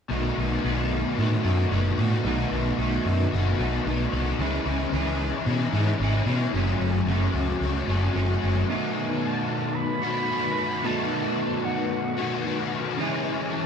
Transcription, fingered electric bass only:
0.11 B1
0.38 B1
0.64 B1
1.18 A2
1.44 F#2
1.72 F#1
1.98 A2
2.24 B1
2.52 B1
2.78 B1
3.05 F#2
3.33 F#1
3.59 B1
3.86 B1
4.13 C2
4.39 C#2
4.65 C#2
4.92 C#2
5.46 B2
5.73 G#2
5.99 G#1
6.26 B2
6.53 F#1
6.80 F#1
7.06 F#1
7.34 C#2
7.61 C#2
7.87 F#1
8.15 F#1
8.43 F#1

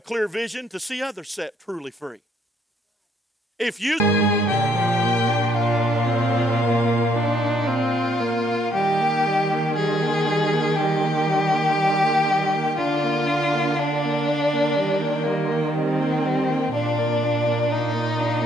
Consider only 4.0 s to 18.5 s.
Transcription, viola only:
Already playing: D#3
4.22 G#3
4.48 D3
4.75 F3
5.02 A#3
5.28 D4
5.55 D4
6.07 C4
6.61 A#3
7.16 D4
7.67 C4
8.20 A#3
8.74 G3
9.00 A#3
9.27 G3
9.53 A#3
9.78 G3
10.02 A#3
10.28 G3
10.54 A#3
10.79 G3
11.05 A#3
11.27 G3
11.53 A#3
11.77 G3
12.03 A#3
12.29 G3
12.55 A#3
12.79 D4
13.04 A#3
13.28 D4
13.54 A#3
13.79 D4
14.04 A#3
14.28 D4
14.53 A#3
14.77 G3
15.01 A#3
15.26 G3
15.51 A#3
15.75 G3
16.00 A#3
16.25 G3
16.49 A#3
16.74 D4
16.99 A#3
17.24 D4
17.46 A#3
17.69 D4
17.94 A#3
18.18 D4
18.42 A#3

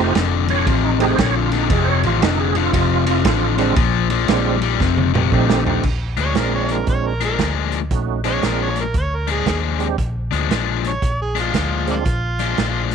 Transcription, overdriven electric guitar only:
Already playing: F2
0.00 C3
0.16 F2 D3
0.49 F2 D3
0.67 F2 C3
1.01 F2 C3
1.19 F2 D3
1.52 F2 D3
1.71 F2 C3
2.04 F2 C3
2.22 F2 D3
2.55 F2 D3
2.73 F2 C3
3.06 F2 C3
3.24 F2 D3
3.58 F2 D3
3.77 A#2 F3
4.10 A#2 F3
4.29 A#2 G3
4.62 A#2 G3
4.80 F2 C3
5.14 F2 C3
5.32 F2 D3
5.66 F2 D3
6.17 A#2 F3 G#3 D4
6.36 A#2 F3 G#3 D4
7.21 A#2 F3 G#3 D4
7.40 A#2 F3 G#3 D4
8.24 A#2 F3 G#3 D4
8.43 A#2 F3 G#3 D4
9.28 A#2 F3 G#3 D4
9.46 A#2 F3 G#3 D4
10.31 A#2 F3 G#3 D4
10.50 A#2 F3 G#3 D4
11.35 A#2 F3 G#3 D4
11.54 A#2 F3 G#3 D4
12.40 A#2 F3 G#3 D4
12.58 A#2 F3 G#3 D4

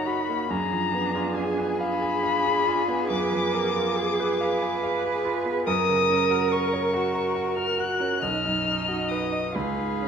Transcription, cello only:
Already playing: D#4
0.51 D4
1.81 D4
3.09 B4
3.53 A#4
3.97 G#4
4.40 B4
5.67 A#4
6.94 F#4
8.22 D#4
9.55 G#4

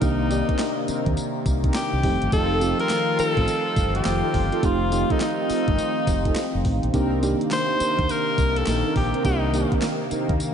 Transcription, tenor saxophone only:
Already playing: D#4
1.76 G4
2.33 A4
2.80 A#4
3.20 A4
3.96 G4
4.64 F4
5.11 D#4
5.22 D#4
7.53 C5
8.11 A#4
8.57 A4
8.97 G4
9.25 D#4

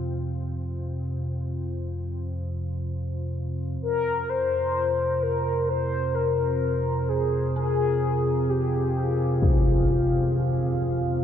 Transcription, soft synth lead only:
3.82 A#4
4.29 C5
5.22 A#4
5.69 C5
6.15 A#4
7.09 G#4
7.56 G#4
8.49 G4

